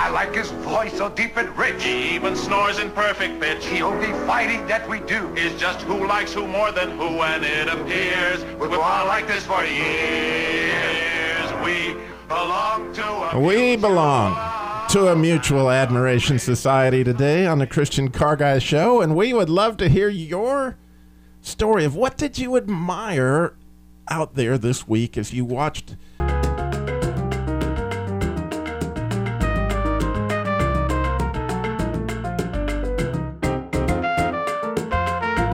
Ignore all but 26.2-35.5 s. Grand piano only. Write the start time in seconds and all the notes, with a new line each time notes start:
26.29 B3 B4
26.58 F4 F5
26.72 G#3 G#4
26.88 B3 B4
27.02 F4 F5
27.17 G3 G4
27.47 D#3 D#4
27.76 A#3 A#4
28.07 G3 G4
28.36 D#4 D#5
28.51 D#3 D#4
28.66 A#3 A#4
28.96 D#4 D#5
29.11 G3 G4
29.25 A#3 A#4
29.40 D#4 D#5
29.55 G3 G4
29.85 D#3 D#4
30.14 G#3 G#4
30.44 G3 G4
30.74 D#4 D#5
30.89 D#3 D#4
31.05 A#3 A#4
31.35 D#4 D#5
31.49 F#3 F#4
31.64 A3 A4
31.79 D#4 D#5
31.93 A3 A4
32.24 F3 F4
32.53 D4 D5
32.83 B3 B4
33.13 D#4 D#5
33.42 C4 D#4 G4
33.73 C4 D#4 G4
33.88 C4 D#4 F4
34.18 C4 D#4 F4
34.62 A3 A4 A#4
34.91 F3 F4 F5
35.22 A3 A4 A#4
35.37 F3 F4 F5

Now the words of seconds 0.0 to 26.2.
I like his voice so deep and rich. He even snores in perfect pitch. The only fighting that we do is just who likes who more than who, and it appears we'll go on like this for years. We belong to a We belong to a mutual admiration society today on the Christian Car Guy Show, and we would love to hear your story of what did you admire out there this week as you watched